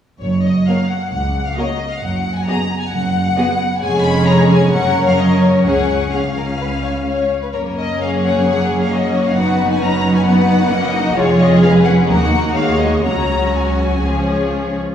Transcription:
0.20 0.59 F#1 soft
0.20 0.59 F#2 soft
0.20 0.42 C#5 soft
0.44 0.67 D#5 soft
0.66 0.76 A#3 soft
0.66 0.76 F#4 soft
0.66 0.76 A#4 soft
0.66 0.76 C#5 soft
0.66 0.89 F5 soft
0.89 1.10 F#5 soft
1.12 1.49 C#2 soft
1.12 1.50 C#2 soft
1.12 1.45 F#5 medium
1.45 1.57 F5 soft
1.56 1.65 A#3 soft
1.56 1.65 F#4 soft
1.56 1.66 A#4 soft
1.56 1.66 C#5 soft
1.56 1.91 D#5 soft
1.90 2.02 F5 medium
2.01 2.40 F#1 soft
2.01 2.40 F#2 soft
2.01 2.35 F#5 medium
2.35 2.47 G#5 soft
2.46 2.56 B3 soft
2.46 2.55 F#4 soft
2.46 2.56 G#4 soft
2.46 2.56 D#5 soft
2.46 2.79 A#5 medium
2.79 2.91 G#5 medium
2.90 3.29 F#1 soft
2.90 3.29 F#2 soft
2.90 3.80 F#5 medium
3.37 3.45 B3 soft
3.37 3.45 F#4 soft
3.37 3.45 G#4 soft
3.37 3.45 D#5 soft
3.81 4.69 F1 soft
3.81 4.69 F2 soft
3.81 4.69 G#3 soft
3.81 4.69 C#4 soft
3.81 4.69 G#4 medium
3.81 4.69 C#5 soft
3.81 4.04 G#5 medium
4.03 4.27 B5 medium
4.26 4.49 A#5 medium
4.49 4.72 G#5 medium
4.72 5.65 F#1 soft
4.72 5.66 F#2 medium
4.72 5.64 C#4 soft
4.72 5.66 A#4 soft
4.72 5.64 C#5 soft
4.72 5.06 F#5 medium
5.07 5.19 F5 medium
5.18 5.42 D#5 medium
5.41 5.65 C#5 medium
5.64 7.33 C#2 soft
5.64 7.34 C#2 soft
5.64 6.13 C#4 soft
5.64 6.12 G#4 soft
5.64 6.12 C#5 soft
5.64 6.12 F#5 medium
6.13 7.32 C#4 soft
6.13 6.21 G#4 soft
6.13 7.31 F5 soft
6.36 6.44 A#4 soft
6.60 6.68 B4 soft
6.84 6.92 C#5 soft
7.07 7.42 C#5 soft
7.42 7.47 B4 soft
7.53 9.33 F#1 soft
7.53 9.34 F#2 soft
7.53 7.98 A#3 soft
7.53 8.43 C#4 soft
7.53 7.97 A#4 soft
7.53 7.61 C#5 medium
7.78 8.01 D#5 medium
7.99 8.46 A#3 soft
7.99 8.91 G#4 soft
7.99 8.90 C#5 soft
7.99 8.09 F5 soft
8.23 8.44 F#5 soft
8.45 9.38 A#3 soft
8.45 9.38 C#4 soft
8.45 8.80 F#5 medium
8.81 8.92 F5 medium
8.91 10.24 F#4 soft
8.91 9.36 C#5 soft
8.91 9.26 D#5 medium
9.25 9.37 F5 medium
9.36 11.13 F#1 soft
9.36 11.13 F#2 soft
9.36 9.81 B3 soft
9.36 10.25 D#4 soft
9.36 10.71 B4 soft
9.36 9.70 F#5 medium
9.70 9.81 G#5 medium
9.81 10.26 C#4 soft
9.81 10.15 A#5 medium
10.15 10.26 G#5 medium
10.25 10.72 B3 soft
10.25 10.71 D#4 soft
10.25 11.14 F#4 soft
10.25 11.14 F#5 medium
10.71 11.17 A#3 soft
10.71 10.94 C#4 medium
10.71 11.16 D#5 medium
10.94 11.17 D#4 medium
11.16 12.07 F1 medium
11.16 12.07 F2 medium
11.16 12.07 G#3 soft
11.16 11.63 F4 medium
11.16 12.08 G#4 soft
11.16 11.39 C#5 medium
11.16 11.62 C#5 medium
11.39 11.62 D#5 medium
11.62 12.09 C#4 medium
11.62 12.09 B4 medium
11.62 11.70 F5 medium
11.84 11.92 F#5 medium
12.08 13.05 D#2 soft
12.08 12.31 A#3 medium
12.08 12.56 D#4 soft
12.08 13.04 F#4 soft
12.08 12.56 A#4 soft
12.08 12.55 F#5 medium
12.32 12.40 A#3 soft
12.56 13.04 G#3 soft
12.56 13.05 A#3 soft
12.56 13.03 C#5 soft
12.56 12.80 F5 medium
12.80 13.05 D#5 medium
13.04 14.01 C#2 soft
13.04 14.04 F#3 soft
13.04 14.02 C#4 soft
13.04 14.01 F#4 soft
13.04 14.01 C#5 soft
13.04 13.54 A#5 medium
13.54 14.52 G#5 soft
14.02 14.78 C#2 soft
14.02 14.80 F3 soft
14.02 14.78 C#4 soft
14.02 14.80 G#4 soft
14.02 14.78 C#5 soft

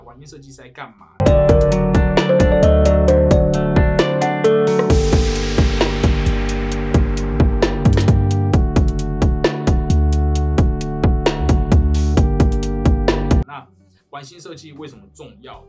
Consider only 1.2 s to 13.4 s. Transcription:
1.26 1.48 D1 loud
1.26 2.40 D3 medium
1.26 4.86 D3 medium
1.26 4.86 F#3 medium
1.26 4.86 F#4 medium
1.26 1.45 D5 loud
1.26 2.13 D5 loud
1.26 kick loud
1.26 closed hi-hat medium
1.49 1.93 F#1 loud
1.49 2.25 A#4 medium
1.49 kick loud
1.49 closed hi-hat medium
1.61 closed hi-hat soft
1.72 2.84 F#3 medium
1.72 closed hi-hat medium
1.95 2.16 D1 loud
1.95 2.38 D4 loud
1.95 kick loud
1.95 closed hi-hat medium
2.17 3.04 A4 medium
2.17 3.31 D5 medium
2.17 snare loud
2.29 2.48 C5 medium
2.39 2.62 D1 loud
2.39 3.53 D4 medium
2.39 kick medium
2.39 closed hi-hat medium
2.52 2.61 D5 medium
2.63 3.28 D2 loud
2.63 3.53 A3 loud
2.63 2.81 D#5 medium
2.63 closed hi-hat medium
2.85 3.99 F#3 medium
2.85 3.04 D5 medium
2.85 closed hi-hat medium
3.08 4.22 D3 medium
3.08 3.27 C5 medium
3.08 closed hi-hat medium
3.31 3.74 D1 loud
3.31 4.18 D5 medium
3.31 kick loud
3.31 closed hi-hat medium
3.54 4.43 A3 medium
3.54 closed hi-hat medium
3.76 3.99 D1 loud
3.76 4.20 D4 medium
3.76 kick loud
3.99 4.42 C5 medium
3.99 4.90 D5 medium
3.99 snare loud
3.99 closed hi-hat medium
4.21 4.90 D4 medium
4.21 4.40 F#5 medium
4.21 closed hi-hat medium
4.44 4.90 A3 loud
4.44 4.87 A4 medium
4.44 4.66 D5 medium
4.44 closed hi-hat medium
4.67 4.90 F#3 medium
4.67 4.89 A4 medium
4.67 open hi-hat medium
4.79 cross-stick medium
4.90 5.12 G1 loud
4.90 13.43 D3 medium
4.90 8.50 A#3 medium
4.90 8.50 G4 medium
4.90 kick loud
4.90 closed hi-hat medium
4.90 downlifter medium
5.13 5.56 G1 loud
5.13 kick loud
5.13 closed hi-hat medium
5.25 closed hi-hat soft
5.35 closed hi-hat medium
5.58 6.02 G1 loud
5.58 kick loud
5.58 closed hi-hat medium
5.81 snare loud
6.03 6.25 G1 loud
6.03 kick medium
6.03 closed hi-hat medium
6.26 6.92 G1 loud
6.26 closed hi-hat medium
6.49 closed hi-hat medium
6.72 closed hi-hat medium
6.94 7.31 G1 loud
6.94 kick loud
6.94 closed hi-hat medium
7.17 closed hi-hat medium
7.29 7.39 A1 loud
7.40 7.76 G1 loud
7.40 kick loud
7.62 snare loud
7.62 closed hi-hat medium
7.75 7.85 F#1 loud
7.85 8.07 G2 loud
7.85 kick medium
7.85 closed hi-hat medium
7.93 closed hi-hat medium
7.97 snare medium
7.97 closed hi-hat medium
8.08 8.52 G2 loud
8.08 kick medium
8.08 closed hi-hat medium
8.31 closed hi-hat medium
8.54 8.75 D1 loud
8.54 12.14 A3 medium
8.54 12.14 F#4 medium
8.54 kick loud
8.54 closed hi-hat medium
8.76 9.20 F#1 loud
8.76 kick loud
8.76 closed hi-hat medium
8.88 closed hi-hat soft
8.99 closed hi-hat medium
9.22 9.44 D1 loud
9.22 kick medium
9.22 closed hi-hat medium
9.44 snare loud
9.67 9.89 D1 loud
9.67 kick medium
9.67 closed hi-hat medium
9.90 10.55 D2 loud
9.90 closed hi-hat medium
10.13 closed hi-hat medium
10.35 closed hi-hat medium
10.58 11.02 D1 loud
10.58 kick loud
10.58 closed hi-hat medium
10.81 closed hi-hat medium
11.04 11.40 D1 loud
11.04 kick loud
11.26 snare loud
11.26 closed hi-hat medium
11.38 11.49 D2 loud
11.49 11.71 F#1 loud
11.49 kick medium
11.49 closed hi-hat medium
11.72 12.15 D2 loud
11.72 kick medium
11.72 closed hi-hat medium
11.94 open hi-hat medium
12.17 12.39 G1 loud
12.17 13.43 A#3 medium
12.17 13.43 G4 medium
12.17 kick loud
12.17 closed hi-hat medium
12.40 12.84 G1 loud
12.40 kick loud
12.40 closed hi-hat medium
12.52 closed hi-hat soft
12.63 closed hi-hat medium
12.85 13.29 G1 loud
12.85 kick medium
12.85 closed hi-hat medium
13.08 snare loud
13.31 13.43 G1 loud
13.31 kick medium
13.31 closed hi-hat medium

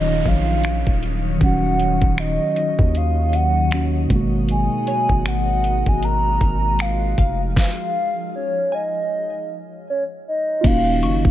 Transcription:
0.00 0.24 D#1 medium
0.00 1.35 D#3 medium
0.00 4.06 D#3 medium
0.00 1.37 F#3 medium
0.00 4.06 F#3 medium
0.00 1.38 C#4 medium
0.00 7.52 D#4 medium
0.00 1.39 F4 medium
0.00 4.06 C#5 medium
0.00 0.29 D#5 loud
0.00 1.38 F5 medium
0.00 downlifter medium
0.26 0.84 A#1 loud
0.26 1.04 F5 loud
0.26 kick medium
0.26 closed hi-hat medium
0.64 finger snap loud
0.64 closed hi-hat medium
0.87 1.39 D#1 loud
0.87 kick medium
1.03 closed hi-hat medium
1.38 1.99 D#1 loud
1.38 3.66 D#3 medium
1.38 3.67 F#3 medium
1.38 4.07 D#5 medium
1.38 kick loud
1.38 closed hi-hat medium
1.43 3.69 C#4 medium
1.43 3.70 F#4 medium
1.43 2.21 F#5 loud
1.80 closed hi-hat medium
2.02 2.39 D#1 loud
2.02 kick medium
2.18 2.98 D#5 loud
2.18 finger snap loud
2.18 closed hi-hat medium
2.56 closed hi-hat medium
2.79 4.06 D#2 loud
2.79 kick medium
2.95 3.37 F5 medium
2.95 closed hi-hat medium
3.33 4.11 F#5 loud
3.33 closed hi-hat medium
3.71 4.10 D#3 soft
3.71 4.10 F#3 soft
3.71 4.11 C#4 soft
3.71 finger snap loud
3.71 closed hi-hat medium
3.75 4.12 F#4 medium
4.07 4.69 G#1 loud
4.07 7.12 B2 medium
4.07 7.14 G#3 medium
4.07 7.15 G#3 medium
4.07 7.15 F#4 medium
4.07 7.15 A#4 medium
4.07 7.53 D#5 medium
4.07 kick loud
4.07 closed hi-hat medium
4.12 7.15 A#3 medium
4.12 7.16 F#4 medium
4.49 5.29 G#5 loud
4.49 closed hi-hat medium
4.87 7.53 C#5 medium
4.87 closed hi-hat medium
5.09 5.83 G#1 loud
5.09 kick medium
5.26 5.90 F#5 loud
5.26 finger snap loud
5.26 closed hi-hat medium
5.64 closed hi-hat medium
5.86 6.39 G#1 loud
5.86 6.06 G#5 loud
5.86 kick medium
6.03 6.83 A#5 loud
6.03 closed hi-hat medium
6.41 7.15 G#1 loud
6.41 kick medium
6.41 closed hi-hat medium
6.79 7.41 F5 loud
6.79 finger snap loud
6.79 closed hi-hat medium
7.18 7.55 F1 loud
7.18 10.18 F5 medium
7.18 kick loud
7.18 closed hi-hat medium
7.56 8.30 F5 loud
7.56 kick loud
7.56 snare medium
8.35 8.76 C#5 medium
8.72 9.88 D#5 medium
8.72 10.99 G#5 medium
9.90 10.04 C#5 medium
10.28 10.68 D#5 loud
10.61 11.05 D#1 loud
10.61 11.31 D#3 medium
10.61 11.31 F#3 medium
10.61 11.31 A#3 medium
10.61 11.31 C#4 medium
10.61 11.31 D#4 medium
10.61 11.31 F4 medium
10.61 kick loud
10.61 closed hi-hat medium
10.61 crash loud
10.65 11.31 C#4 medium
10.65 11.31 D#4 medium
10.65 11.31 F5 loud
11.03 11.24 F#1 loud
11.03 11.31 C#6 medium
11.03 closed hi-hat medium
11.25 11.31 D#1 loud
11.25 kick medium

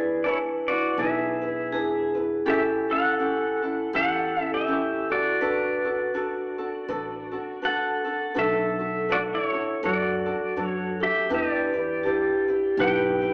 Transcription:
0.00 0.47 E2 medium
0.00 0.24 D4 soft
0.00 0.25 E4 soft
0.00 0.22 G#4 medium
0.00 0.25 B4 soft
0.00 1.69 B4 loud
0.00 0.27 D5 medium
0.24 0.69 D4 medium
0.24 0.68 E4 medium
0.24 0.38 E4 medium
0.24 0.68 G#4 medium
0.24 0.67 B4 medium
0.24 0.36 C#5 medium
0.68 0.97 D4 soft
0.68 0.98 E4 soft
0.68 0.97 F#4 medium
0.68 0.98 B4 soft
0.68 0.99 D5 medium
0.98 2.46 B1 medium
0.98 1.42 D4 medium
0.98 1.42 E4 medium
0.98 1.42 G#4 medium
0.98 2.13 G#4 medium
0.98 1.40 B4 medium
0.98 2.12 E5 medium
1.41 1.72 D4 soft
1.41 1.73 E4 soft
1.41 1.72 B4 medium
1.72 2.16 D4 medium
1.72 2.15 E4 medium
1.72 2.16 G#4 medium
1.72 2.48 G#4 medium
1.72 2.14 B4 medium
2.15 2.45 D4 soft
2.15 2.45 E4 soft
2.15 2.46 B4 soft
2.46 3.42 A1 medium
2.46 2.89 C#4 medium
2.46 2.89 E4 medium
2.46 2.89 G4 medium
2.46 2.60 G4 medium
2.46 5.37 A4 medium
2.46 2.88 A4 medium
2.50 2.61 E5 medium
2.89 3.19 C#4 soft
2.89 3.19 E4 soft
2.89 3.19 A4 soft
2.89 3.90 A4 medium
2.89 3.95 F#5 medium
3.19 3.63 C#4 medium
3.19 3.62 E4 medium
3.19 3.63 G4 medium
3.19 3.61 A4 medium
3.62 3.92 C#4 soft
3.62 3.93 E4 soft
3.62 3.93 A4 soft
3.93 5.41 E2 medium
3.93 4.37 C#4 medium
3.93 4.37 E4 medium
3.93 4.37 G4 medium
3.93 4.36 A4 medium
3.93 4.49 A4 medium
3.93 4.43 F#5 medium
4.37 4.67 C#4 soft
4.37 4.67 E4 soft
4.37 4.67 A4 soft
4.43 4.54 E5 medium
4.54 5.08 G4 medium
4.54 5.11 E5 medium
4.67 5.11 C#4 medium
4.67 5.10 E4 medium
4.67 5.11 G4 medium
4.67 5.08 A4 medium
5.10 5.41 E4 soft
5.10 8.02 F#4 medium
5.10 5.40 A4 medium
5.10 8.02 D5 medium
5.41 6.37 D2 medium
5.41 5.85 D4 medium
5.41 5.84 F#4 medium
5.41 5.83 A4 medium
5.41 5.84 B4 medium
5.41 6.11 B4 medium
5.85 6.13 D4 soft
5.85 6.14 F#4 soft
5.85 6.14 A4 soft
6.14 6.58 D4 medium
6.14 8.02 F#4 medium
6.14 6.58 F#4 medium
6.14 6.57 A4 medium
6.14 6.58 B4 medium
6.58 6.88 D4 soft
6.58 6.88 F#4 medium
6.58 6.88 A4 soft
6.88 7.36 A1 medium
6.88 7.32 D4 medium
6.88 7.32 F#4 medium
6.88 7.30 A4 medium
6.88 7.31 B4 medium
7.32 7.61 D4 soft
7.32 7.62 F#4 soft
7.32 7.61 A4 medium
7.62 8.06 D4 medium
7.62 8.05 F#4 medium
7.62 8.03 A4 medium
7.62 8.33 A4 medium
7.62 8.04 B4 medium
7.62 8.39 F#5 medium
8.05 8.34 D4 soft
8.05 8.35 F#4 soft
8.05 8.34 A4 medium
8.34 9.32 B1 medium
8.34 8.79 D4 medium
8.34 8.79 F#4 medium
8.34 8.78 A4 medium
8.34 11.27 A4 medium
8.34 9.07 A4 medium
8.34 8.78 B4 medium
8.39 9.13 E5 medium
8.79 9.08 D4 soft
8.79 9.09 F#4 soft
8.79 9.08 A4 soft
9.09 9.53 D4 medium
9.09 9.52 F#4 medium
9.09 9.17 F#4 medium
9.09 9.51 A4 medium
9.09 9.52 B4 medium
9.09 9.18 D5 medium
9.34 9.81 E4 medium
9.34 9.85 C#5 medium
9.52 9.82 D4 soft
9.52 9.82 F#4 soft
9.52 9.82 A4 soft
9.83 10.31 F#2 loud
9.83 10.27 D4 medium
9.83 10.25 F#4 medium
9.83 10.98 F#4 medium
9.83 10.25 A4 medium
9.83 10.25 B4 medium
9.83 10.65 D5 medium
10.26 10.56 D4 soft
10.26 10.56 F#4 soft
10.26 10.56 A4 medium
10.56 11.05 F#2 medium
10.56 11.01 D4 medium
10.56 11.01 F#4 medium
10.56 10.99 A4 medium
10.56 11.00 B4 medium
10.65 11.03 C#5 medium
11.00 11.29 D4 soft
11.00 11.30 G4 medium
11.00 11.30 A4 medium
11.00 11.33 E5 medium
11.30 12.26 E2 medium
11.30 11.74 D4 medium
11.30 11.74 E4 medium
11.30 11.74 G4 medium
11.30 12.06 B4 medium
11.30 11.72 B4 medium
11.34 12.76 G4 medium
11.34 12.81 D5 medium
11.74 12.04 D4 soft
11.74 12.04 E4 soft
11.74 12.04 B4 soft
12.03 12.48 D4 medium
12.03 12.48 E4 medium
12.03 13.33 G4 medium
12.03 12.48 G4 medium
12.03 12.47 B4 medium
12.48 12.78 D4 soft
12.48 12.78 E4 soft
12.48 12.78 B4 medium
12.77 13.25 B1 loud
12.77 13.22 D4 medium
12.77 13.21 E4 medium
12.77 13.22 G4 medium
12.77 13.20 B4 medium
12.77 13.33 B4 medium
12.77 13.33 G5 medium
13.21 13.33 D4 soft
13.21 13.33 E4 soft
13.21 13.33 B4 medium

